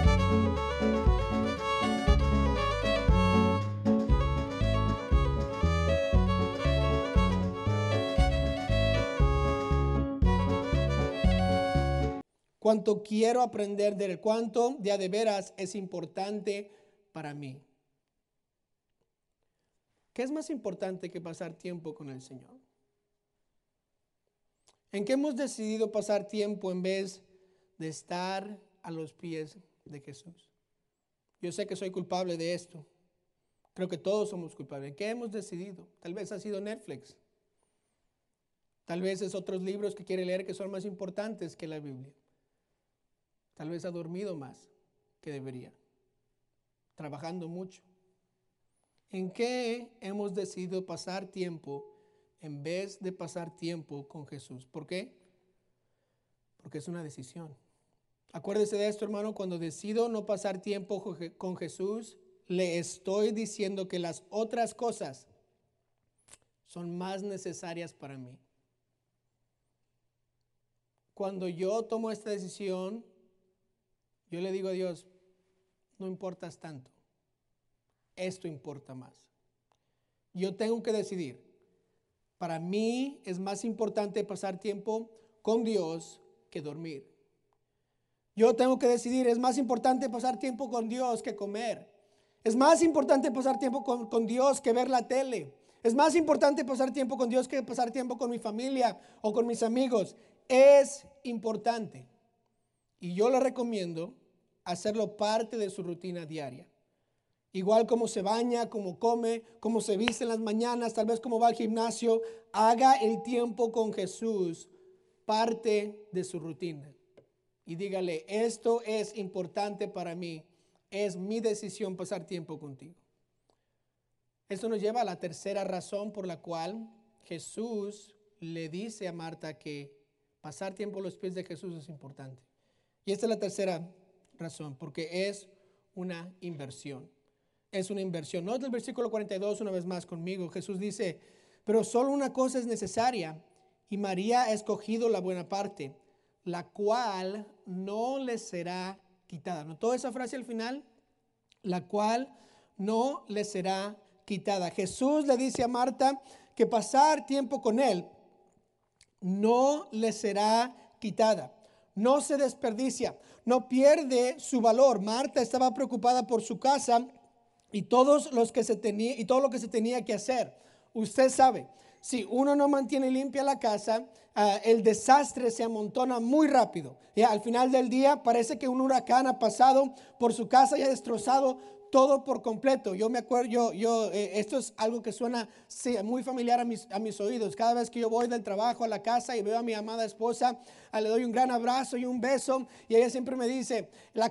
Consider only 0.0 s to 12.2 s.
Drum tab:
SD |-oo-o-oo|-oo-o-oo|-oo-o-oo|--o-o-oo|
BD |o-------|o-------|o-------|o-------|

SD |--ooo-o-|--ooo---|--ooo-o-|-oo-o-oo|
BD |o-------|o-------|o-------|o-------|

SD |--ooo-o-|--ooo---|--ooo-o-|--o-o-o-|
BD |o-------|o-------|o-------|o-------|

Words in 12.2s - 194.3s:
cuánto quiero aprender de él, cuánto de de veras es importante para mí. ¿Qué es más importante que pasar tiempo con el Señor? ¿En qué hemos decidido pasar tiempo en vez de estar a los pies de Jesús? Yo sé que soy culpable de esto. Creo que todos somos culpables. ¿En qué hemos decidido? Tal vez ha sido Netflix. Tal vez es otros libros que quiere leer que son más importantes que la Biblia. Tal vez ha dormido más que debería. Trabajando mucho. ¿En qué hemos decidido pasar tiempo en vez de pasar tiempo con Jesús? ¿Por qué? Porque es una decisión. Acuérdese de esto, hermano, cuando decido no pasar tiempo con Jesús, le estoy diciendo que las otras cosas son más necesarias para mí. Cuando yo tomo esta decisión, yo le digo a Dios, no importas tanto, esto importa más. Yo tengo que decidir. Para mí es más importante pasar tiempo con Dios que dormir. Yo tengo que decidir, es más importante pasar tiempo con Dios que comer. Es más importante pasar tiempo con, Dios que ver la tele. Es más importante pasar tiempo con Dios que pasar tiempo con mi familia o con mis amigos es importante. Y yo le recomiendo hacerlo parte de su rutina diaria. Igual como se baña, como come, como se viste en las mañanas, tal vez como va al gimnasio, haga el tiempo con Jesús parte de su rutina. Y dígale, esto es importante para mí, es mi decisión pasar tiempo contigo. Esto nos lleva a la tercera razón por la cual Jesús le dice a Marta que Pasar tiempo a los pies de Jesús es importante. Y esta es la tercera razón, porque es una inversión. Es una inversión. Nota el versículo 42 una vez más conmigo. Jesús dice, pero solo una cosa es necesaria y María ha escogido la buena parte, la cual no le será quitada. ¿Notó esa frase al final? La cual no le será quitada. Jesús le dice a Marta que pasar tiempo con él no le será quitada. No se desperdicia, no pierde su valor. Marta estaba preocupada por su casa y todos los que se tenía y todo lo que se tenía que hacer. Usted sabe, si uno no mantiene limpia la casa, ah, el desastre se amontona muy rápido. Y al final del día parece que un huracán ha pasado por su casa y ha destrozado todo por completo. Yo me acuerdo, yo, yo eh, esto es algo que suena muy familiar a mis, a mis oídos. Cada vez que yo voy del trabajo a la casa y veo a mi amada esposa, ah, le doy un gran abrazo y un beso y ella siempre me dice, la